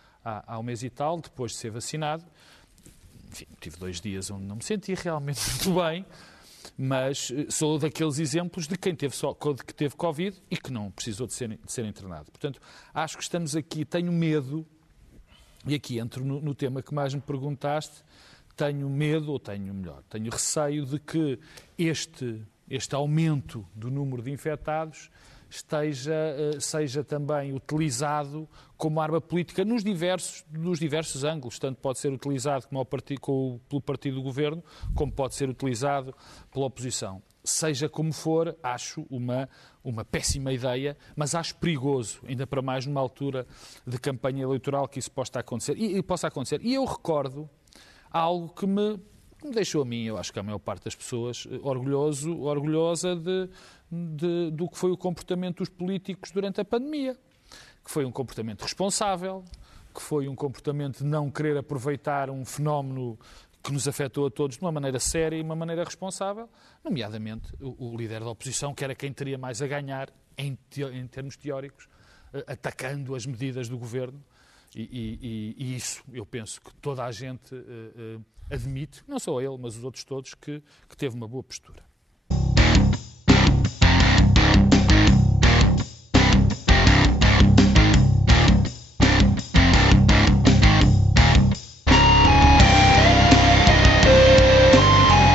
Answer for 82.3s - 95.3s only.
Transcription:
Already playing: picked electric bass C1, distorted electric guitar C2 G2
82.57 picked electric bass D#1, distorted electric guitar D#2 A#2, kick, open hi-hat
82.75 picked electric bass C1, distorted electric guitar C2 G2, kick
82.93 muted distorted electric guitar stroke, muted picked electric bass stroke, open hi-hat
83.28 picked electric bass C1, distorted electric guitar C2 G2, snare, open hi-hat
83.46 picked electric bass C1, distorted electric guitar C2 G2, kick
83.64 muted picked electric bass stroke, muted distorted electric guitar stroke, open hi-hat
83.82 picked electric bass F1, distorted electric guitar F2 C3, kick
84.00 picked electric bass C1, distorted electric guitar C2 G2, kick, open hi-hat
84.18 picked electric bass C1, distorted electric guitar C2 G2, kick
84.36 picked electric bass C#1, distorted electric guitar C#2 G#2, kick, open hi-hat
84.54 picked electric bass C1, distorted electric guitar C2 G2, kick
84.72 picked electric bass C1, distorted electric guitar C2 G2, snare, open hi-hat
84.90 picked electric bass G#1, distorted electric guitar G#2 D#3, kick
85.07 picked electric bass C1, distorted electric guitar C2 G2, kick, open hi-hat
85.43 picked electric bass D#1, distorted electric guitar D#2 A#2, kick, open hi-hat
85.61 picked electric bass C1, distorted electric guitar C2 G2, kick
85.78 muted picked electric bass stroke, muted distorted electric guitar stroke, open hi-hat
86.14 picked electric bass C1, distorted electric guitar C2 G2, snare, open hi-hat
86.32 picked electric bass C1, distorted electric guitar C2 G2, kick
86.50 muted picked electric bass stroke, muted distorted electric guitar stroke, open hi-hat
86.68 picked electric bass F1, distorted electric guitar F2 C3, kick
86.85 picked electric bass C1, distorted electric guitar C2 G2, kick, open hi-hat
87.05 picked electric bass C1, distorted electric guitar C2 G2, kick
87.21 picked electric bass C#1, distorted electric guitar C#2 G#2, kick, open hi-hat
87.40 picked electric bass C1, distorted electric guitar C2 G2, kick
87.58 picked electric bass C1, distorted electric guitar C2 G2, snare, open hi-hat
87.75 picked electric bass G#1, distorted electric guitar G#2 D#3, kick
87.93 picked electric bass C1, distorted electric guitar C2 G2, kick, open hi-hat
88.28 picked electric bass D#1, distorted electric guitar D#2 A#2, kick, open hi-hat
88.48 picked electric bass C1, distorted electric guitar C2 G2, kick
88.65 muted picked electric bass stroke, muted distorted electric guitar stroke, open hi-hat
89.00 picked electric bass C1, distorted electric guitar C2 G2, snare, open hi-hat
89.20 picked electric bass C1, distorted electric guitar C2 G2, kick
89.36 muted picked electric bass stroke, muted distorted electric guitar stroke, open hi-hat
89.55 picked electric bass F1, distorted electric guitar F2 C3, kick
89.73 picked electric bass C1, distorted electric guitar C2 G2, kick, open hi-hat
89.91 picked electric bass C1, distorted electric guitar C2 G2, kick
90.09 picked electric bass C#1, distorted electric guitar C#2 G#2, kick, open hi-hat
90.26 picked electric bass C1, distorted electric guitar C2 G2, kick
90.44 picked electric bass C1, distorted electric guitar C2 G2, snare, open hi-hat
90.62 picked electric bass G#1, distorted electric guitar G#2 D#3, kick
90.81 picked electric bass C1, distorted electric guitar C2 G2, kick, open hi-hat
91.16 picked electric bass D#1, distorted electric guitar D#2 A#2, kick, open hi-hat
91.34 picked electric bass C1, distorted electric guitar C2 G2, kick
91.51 muted distorted electric guitar stroke, muted picked electric bass stroke, open hi-hat
91.87 picked electric bass C#1, distorted electric guitar C#2 G#2 C#3, snare
91.92 lead electric guitar A#5
92.25 lead electric guitar G#5, mid tom
92.42 floor tom
92.58 picked electric bass C1, distorted electric guitar C2 G2, lead electric guitar G5, kick, crash
92.65 distorted electric guitar C2 G2
92.73 distorted electric guitar C2 G2
92.82 distorted electric guitar C2 G2
92.89 distorted electric guitar C2 G2
92.95 picked electric bass C1, distorted electric guitar C2 G2, lead electric guitar F5, crash
93.04 distorted electric guitar C2 G2
93.12 distorted electric guitar C2 G2
93.20 distorted electric guitar C2 G2
93.27 picked electric bass C1, distorted electric guitar C2 G2
93.31 snare, crash
93.36 distorted electric guitar C2 G2
93.43 distorted electric guitar C2 G2
93.50 distorted electric guitar C2 G2
93.59 distorted electric guitar C2 G2
93.66 picked electric bass C1, distorted electric guitar C2 G2, lead electric guitar D#5, kick, crash
93.74 distorted electric guitar C2 G2
93.81 distorted electric guitar C2 G2, kick
93.89 distorted electric guitar C2 G2
93.96 distorted electric guitar C2 G2
94.03 picked electric bass C1, distorted electric guitar C2 G2, lead electric guitar C5, kick, crash
94.12 distorted electric guitar C2 G2
94.20 distorted electric guitar C2 G2
94.28 distorted electric guitar C2 G2
94.35 picked electric bass C1, distorted electric guitar C2 G2, kick, crash
94.43 distorted electric guitar C2 G2
94.51 distorted electric guitar C2 G2
94.59 distorted electric guitar C2 G2
94.66 distorted electric guitar C2 G2
94.72 picked electric bass G1, distorted electric guitar C2 G2, snare, crash
94.77 lead electric guitar C6
94.81 distorted electric guitar C2 G2
94.90 distorted electric guitar C2 G2
94.98 distorted electric guitar C2 G2
95.05 picked electric bass F1, distorted electric guitar C2 G2
95.10 distorted electric guitar C2 G2, lead electric guitar G#5, crash
95.20 distorted electric guitar C2 G2
95.27 distorted electric guitar C2 G2

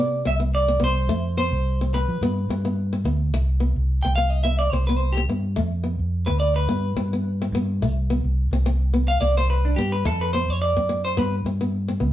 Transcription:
Already playing: fingered electric bass C3, nylon-string guitar B3, clean electric guitar D5
0.25 fingered electric bass C2, nylon-string guitar C4, clean electric guitar E5
0.40 nylon-string guitar B3
0.55 clean electric guitar D5
0.68 nylon-string guitar C4
0.80 fingered electric bass C2, nylon-string guitar B3
0.84 clean electric guitar C5
1.07 fingered electric bass F2, nylon-string guitar A3
1.37 nylon-string guitar B3, clean electric guitar C5
1.51 fingered electric bass C2
1.81 nylon-string guitar C4
1.94 nylon-string guitar C4, clean electric guitar B4
2.08 fingered electric bass F3
2.21 fingered electric bass G2, nylon-string guitar B3
2.49 fingered electric bass G2, nylon-string guitar C4
2.65 nylon-string guitar B3
2.93 nylon-string guitar C4
3.04 fingered electric bass D2, nylon-string guitar B3
3.33 fingered electric bass C2, muted nylon-string guitar stroke
3.60 nylon-string guitar B3
3.76 fingered electric bass C2
4.03 fingered electric bass C2, nylon-string guitar C4, clean electric guitar G5
4.16 nylon-string guitar C4, clean electric guitar F5
4.30 clean electric guitar D#5
4.44 nylon-string guitar B3, clean electric guitar E5
4.59 clean electric guitar D5
4.72 fingered electric bass C2, nylon-string guitar C4, clean electric guitar C5
4.87 nylon-string guitar B3, clean electric guitar B4
4.98 clean electric guitar C5
5.13 clean electric guitar G4
5.17 nylon-string guitar C4
5.29 fingered electric bass G2, nylon-string guitar B3
5.56 fingered electric bass F2, nylon-string guitar A3
5.84 nylon-string guitar B3
5.99 fingered electric bass F2
6.26 fingered electric bass D2, nylon-string guitar C4, clean electric guitar B4
6.40 clean electric guitar D5
6.56 clean electric guitar B4
6.68 fingered electric bass G2, nylon-string guitar B3
6.96 fingered electric bass G2, nylon-string guitar C4
7.13 nylon-string guitar B3
7.42 nylon-string guitar C4
7.52 fingered electric bass G2, nylon-string guitar B3
7.81 fingered electric bass C2, nylon-string guitar A3
8.10 nylon-string guitar B3
8.24 fingered electric bass C2
8.51 fingered electric bass C2, nylon-string guitar C4
8.66 nylon-string guitar C4
8.94 nylon-string guitar B3
9.08 clean electric guitar F5
9.21 fingered electric bass C2, nylon-string guitar C4, clean electric guitar D5
9.37 clean electric guitar C5, muted nylon-string guitar stroke
9.50 clean electric guitar B4
9.65 clean electric guitar D4
9.76 fingered electric bass G2, nylon-string guitar B3, clean electric guitar G4
9.92 clean electric guitar B4
10.05 fingered electric bass F2, clean electric guitar A4, muted nylon-string guitar stroke
10.21 clean electric guitar B4
10.33 nylon-string guitar B3, clean electric guitar C5
10.48 fingered electric bass F2, clean electric guitar C#5
10.62 clean electric guitar D5
10.77 fingered electric bass F#2, nylon-string guitar C4
10.89 nylon-string guitar C4
11.05 clean electric guitar C5
11.17 fingered electric bass G2, nylon-string guitar B3, clean electric guitar B4
11.44 fingered electric bass G2, nylon-string guitar C4
11.61 nylon-string guitar B3
11.88 nylon-string guitar C4
12.00 fingered electric bass C#2, nylon-string guitar B3

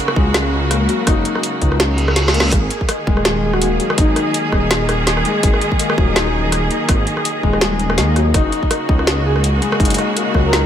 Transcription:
Already playing: string section C#3 A#3 F#4, felt piano F#3 G#3 A#3 D#4, synth texture A#4
0.08 cross-stick
0.16 detuned saw bass C#2, felt piano G#3, kick
0.34 felt piano G#3, cross-stick, snare, closed hi-hat
0.71 felt piano A#3, cross-stick, closed hi-hat
0.89 felt piano F#3, closed hi-hat
1.07 detuned saw bass F#1, felt piano D#4, kick, cross-stick, closed hi-hat
1.25 closed hi-hat
1.35 cross-stick
1.43 closed hi-hat
1.62 detuned saw bass C#2, felt piano D#4, kick, closed hi-hat
1.72 cross-stick
1.80 snare, closed hi-hat, reverse cymbal
1.98 felt piano G#3, closed hi-hat
2.08 cross-stick
2.16 snare, closed hi-hat
2.26 detuned saw bass C#2, snare
2.34 felt piano A#3, closed hi-hat
2.40 detuned saw bass C#2, snare
2.52 detuned saw bass G#1, string section D#3 A#3 G#4, synth texture D#5, kick, cross-stick, closed hi-hat
2.70 closed hi-hat
2.81 kick
2.89 cross-stick, closed hi-hat
3.07 detuned saw bass D#1, felt piano G#3, kick
3.17 cross-stick
3.25 felt piano G#3, snare, closed hi-hat
3.44 soft synth lead G#4
3.53 soft synth lead F#4, cross-stick
3.61 felt piano A#3, soft synth lead F#4, closed hi-hat
3.80 felt piano F#3, closed hi-hat
3.90 cross-stick
3.98 detuned saw bass G#1, soft synth lead D#4, felt piano D#4, kick, closed hi-hat
4.16 cross-stick, closed hi-hat
4.34 closed hi-hat
4.52 detuned saw bass D#1, felt piano D#4, kick, cross-stick
4.71 snare, closed hi-hat
4.89 cross-stick, closed hi-hat
5.07 snare, closed hi-hat
5.17 cross-stick
5.25 felt piano G#3, closed hi-hat
5.43 detuned saw bass G#1, felt piano G#3, kick, closed hi-hat
5.54 cross-stick
5.61 closed hi-hat
5.72 kick
5.79 felt piano A#3, closed hi-hat
5.90 cross-stick
5.98 detuned saw bass D#1, felt piano F#3, kick
6.16 felt piano D#4, cross-stick, snare, closed hi-hat
6.52 cross-stick, closed hi-hat
6.71 felt piano D#4, closed hi-hat
6.89 detuned saw bass G#1, kick, cross-stick, closed hi-hat
7.07 closed hi-hat
7.17 cross-stick
7.25 closed hi-hat
7.43 detuned saw bass D#1, felt piano G#3, kick
7.53 cross-stick
7.61 felt piano G#3, snare, closed hi-hat
7.79 closed hi-hat
7.90 cross-stick
7.98 detuned saw bass D#2, felt piano A#3, snare, closed hi-hat
8.16 felt piano F#3, cross-stick, closed hi-hat
8.34 detuned saw bass F#1, string section C#3 A#3 F#4, felt piano D#4, kick, cross-stick, closed hi-hat
8.52 closed hi-hat
8.63 kick
8.71 cross-stick, closed hi-hat
8.89 detuned saw bass C#2, felt piano D#4, kick
8.99 cross-stick
9.07 snare, closed hi-hat
9.25 soft synth lead G#4
9.36 cross-stick
9.44 closed hi-hat
9.61 felt piano G#3, closed hi-hat
9.72 cross-stick
9.80 detuned saw bass F#1, felt piano D#4, kick, closed hi-hat
9.85 closed hi-hat
9.90 closed hi-hat
9.94 closed hi-hat
9.98 cross-stick, closed hi-hat
10.16 felt piano A#3, closed hi-hat
10.34 detuned saw bass C#2, felt piano F#3, kick, cross-stick
10.45 soft synth lead A#4
10.53 felt piano D#4, snare, closed hi-hat

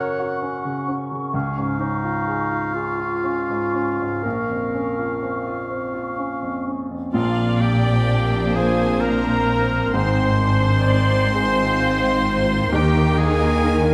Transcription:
Already playing: grand piano F#2 C#3 C#4 F#4 A#4, clarinet C#5, oboe F#5, flute section C#6
0.19 grand piano F#4
0.42 grand piano C#4
0.65 grand piano C#3
0.88 grand piano C#4
1.12 grand piano C#3
1.34 grand piano C#2, clarinet C#4, oboe F5
1.58 grand piano G#2
1.79 grand piano C#4, clarinet D#4
2.04 grand piano F4
2.27 grand piano G#4
2.51 grand piano F4
2.74 clarinet F4, grand piano G#4
3.00 grand piano F4
3.24 grand piano C#4
3.50 grand piano G#2
3.74 grand piano C#4
4.00 grand piano G#2
4.23 grand piano A#1, clarinet A#4, flute section C#6
4.50 grand piano F2
4.74 grand piano C#4
4.99 grand piano F4
5.23 grand piano C4
5.47 grand piano F4
5.70 grand piano C4
5.94 grand piano F4
6.18 grand piano C#4
6.42 grand piano F2
6.67 grand piano C#4
6.91 grand piano F2
7.12 double bass section A#1, grand piano A#1 A#2, cello section A#2, french horn section F3 C4, violin section A#3 D4 F5, oboe F4, clarinet F4, viola section D5, violin F5
7.61 clarinet G4, oboe G4, violin section G5, violin G5
8.55 grand piano C4 F4 C5, clarinet G#4, oboe G#4, viola section C5, violin G#5, violin section G#5
9.00 oboe A#4, clarinet A#4, violin section A#5, violin A#5
9.93 double bass section G#1, grand piano G#1 G#2, cello section G#2, french horn section D#3, violin section C4 C6, clarinet C5, oboe C5, viola section C5, violin C6
10.41 violin section D4, viola section C5
10.87 violin section C4, viola section D5
11.33 grand piano G#3 C4 C5, violin section F4, viola section C5
12.72 double bass section D#2, grand piano D#2 D#3, cello section D#3, violin section A#3 D#4 G5, french horn section A#3, oboe G4, clarinet G4, viola section A#4, violin G5
13.18 oboe G#4, clarinet G#4, violin section G#5, violin G#5

